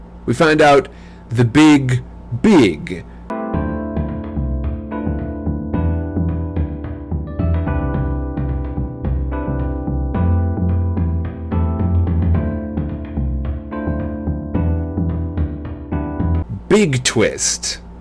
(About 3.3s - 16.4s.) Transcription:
Already playing: tine electric piano G3 A3 C4 E4 G4 B4 C5 C6
3.53 log drum bass D2, tine electric piano A3 D4 E4 F4 C5, cajon bass
3.68 cajon slap
3.81 cajon slap
3.97 log drum bass D2, cajon slap
4.09 cajon bass
4.24 cajon slap
4.36 log drum bass C2, cajon slap
4.51 cajon slap
4.64 log drum bass D2, cajon bass
4.79 cajon slap
4.91 tine electric piano A3 D4 E4 F4 B4, cajon slap
5.06 log drum bass D2, cajon slap
5.19 cajon bass
5.34 cajon slap
5.46 log drum bass D2, cajon slap
5.62 cajon slap
5.73 log drum bass E2, tine electric piano B3 D4 E4 G4 B4, cajon bass
5.88 cajon slap
6.01 cajon slap
6.16 log drum bass E2, cajon slap
6.29 cajon bass
6.44 cajon slap
6.56 log drum bass D2, cajon slap
6.71 cajon slap
6.84 cajon bass
6.99 cajon slap
7.11 log drum bass D2, cajon slap
7.27 tine electric piano D5, cajon slap
7.39 log drum bass E2, tine electric piano G4 E5, cajon bass
7.54 tine electric piano D4 B4, cajon slap
7.66 log drum bass C2, tine electric piano C4 D4 E4 G4 B4, cajon slap
7.82 log drum bass C2, cajon slap
7.94 log drum bass C2, cajon bass
8.09 cajon slap
8.22 cajon slap
8.37 log drum bass C2, cajon slap
8.49 cajon bass
8.65 cajon slap
8.77 log drum bass B1, cajon slap
8.92 cajon slap
9.05 log drum bass C2, cajon bass
9.19 cajon slap
9.32 tine electric piano C4 D4 E4 G4 B4, cajon slap
9.47 log drum bass C2, cajon slap
9.59 cajon bass
9.75 cajon slap
9.87 log drum bass C2, cajon slap
10.02 cajon slap
10.14 log drum bass F2, tine electric piano G3 C4 E4 G4 B4, cajon bass
10.21 tine electric piano A3
10.29 cajon slap
10.42 cajon slap
10.57 log drum bass F2, cajon slap
10.69 cajon bass
10.85 cajon slap
10.97 log drum bass E2, cajon slap
11.12 cajon slap
11.25 cajon bass
11.40 cajon slap
11.51 log drum bass E2, tine electric piano A3 C4 E4 G4 A4, cajon slap
11.67 cajon slap
11.79 log drum bass F2, cajon bass, cajon slap
11.95 cajon slap
12.07 log drum bass E2, cajon slap
12.22 log drum bass E2, cajon slap
12.34 log drum bass D2, tine electric piano A3 D4 E4 F4 C5, cajon bass
12.49 cajon slap
12.62 cajon slap
12.77 log drum bass D2, cajon slap
12.89 cajon bass
13.05 cajon slap
13.17 log drum bass C2, cajon slap
13.32 cajon slap
13.45 log drum bass D2, cajon bass
13.60 cajon slap
13.71 tine electric piano A3 D4 E4 F4 C5, cajon slap
13.87 log drum bass D2, cajon slap
14.00 cajon bass
14.15 cajon slap
14.27 log drum bass D2, cajon slap
14.43 cajon slap
14.54 log drum bass E2, tine electric piano B3 D4 E4 G4 B4, cajon bass
14.82 cajon slap
14.97 log drum bass E2, cajon slap
15.09 cajon bass
15.25 cajon slap
15.37 log drum bass D2, cajon slap
15.53 cajon slap
15.65 cajon bass
15.80 cajon slap
15.92 log drum bass D2, tine electric piano B3 D4 E4 G4 B4
16.08 cajon slap
16.20 log drum bass E2, cajon bass
16.35 cajon slap

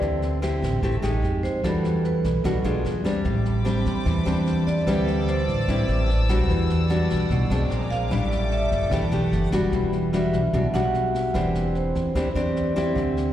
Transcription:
Already playing: nylon-string guitar C4 E4 G4
0.02 upright bass D2, nylon-string guitar D3, kick, snare
0.22 snare
0.42 nylon-string guitar C4 E4 G4, cross-stick, snare
0.62 upright bass A1, kick, snare
0.83 upright bass A1, nylon-string guitar A3 C4 E4 G4, kick, snare
1.02 upright bass A1, nylon-string guitar G#3 D#4 G4, cross-stick, snare
1.23 upright bass F2, snare
1.43 vibraphone C5, kick, snare
1.64 upright bass E2, nylon-string guitar E3 G3 D4 F#4, vibraphone A4, kick, cross-stick, snare
1.84 snare
2.05 vibraphone B4, snare
2.24 upright bass B1, kick, snare
2.44 upright bass B1, nylon-string guitar B2 G3 D4 F#4, kick, cross-stick, snare
2.64 upright bass B1, nylon-string guitar G#3 D4 F4, snare
2.85 upright bass E2, snare
3.05 nylon-string guitar G3 C4 D4, kick, cross-stick, snare
3.25 upright bass A1, nylon-string guitar A2, string section C5 A5 B5 D6, kick, snare
3.45 snare
3.65 nylon-string guitar G3 C4 D4, cross-stick, snare
3.86 upright bass E2, kick, snare
4.06 upright bass E2, nylon-string guitar E3, kick, snare
4.25 upright bass E2, nylon-string guitar G3 C4 D4, cross-stick, snare
4.46 snare
4.67 vibraphone D5, kick, snare
4.87 upright bass D2, nylon-string guitar D3 G3 C4 E4, vibraphone B4, string section D5 D6 E6, kick, cross-stick, snare
5.08 snare
5.28 vibraphone C5, snare
5.48 upright bass A1, kick, snare
5.68 upright bass A1, nylon-string guitar A2 G3 C4 E4, kick, cross-stick, snare
5.89 upright bass A1, snare
6.09 snare
6.29 nylon-string guitar G3 D4 F#4, kick, cross-stick, snare
6.49 upright bass E2, nylon-string guitar E3, string section D5 F#5, kick, snare
6.70 snare
6.90 nylon-string guitar G3 D4 F#4, cross-stick, snare
7.10 upright bass B1, kick, snare
7.30 upright bass B1, nylon-string guitar B2, kick, snare
7.50 upright bass B1, nylon-string guitar G#3 C4 D4, cross-stick, snare
7.70 upright bass A#1, string section C5 G#5 A#5 D6, snare
7.91 vibraphone F5, kick, snare
8.11 upright bass A1, nylon-string guitar A2 G3 D4 E4, string section A4 E5 G5, vibraphone D5, kick, cross-stick, snare
8.32 snare
8.52 vibraphone E5, snare
8.72 upright bass F#1, kick, snare
8.91 upright bass E1, nylon-string guitar E3 A3 D4 G4, string section F#5, kick, cross-stick, snare
9.11 upright bass B1, nylon-string guitar A3 D4 G4, snare
9.32 upright bass F#1, snare
9.52 upright bass E1, nylon-string guitar G3 D4 F#4, kick, cross-stick, snare
9.72 upright bass E1, nylon-string guitar E3, kick, snare
9.93 snare
10.13 nylon-string guitar G3 D4 F#4, vibraphone E5, cross-stick, snare
10.33 upright bass B1, kick, snare
10.53 upright bass B1, nylon-string guitar B2 G3 D4 F#4, kick, snare
10.74 upright bass B1, nylon-string guitar G3 D4 F#4, vibraphone F#5, cross-stick, snare
10.94 snare
11.14 kick, snare
11.34 upright bass E1, nylon-string guitar E3 C4 D4 G4, kick, cross-stick, snare
11.55 snare
11.75 vibraphone C5, snare
11.95 upright bass E2, kick, snare
12.15 upright bass E2, nylon-string guitar E3 C4 D4 G4, kick, cross-stick, snare
12.35 upright bass E2, nylon-string guitar C4 D4 G4, vibraphone D5, snare
12.56 snare
12.76 nylon-string guitar C4 E4 G4, kick, cross-stick, snare
12.95 upright bass D2, nylon-string guitar D3, kick, snare
13.17 snare

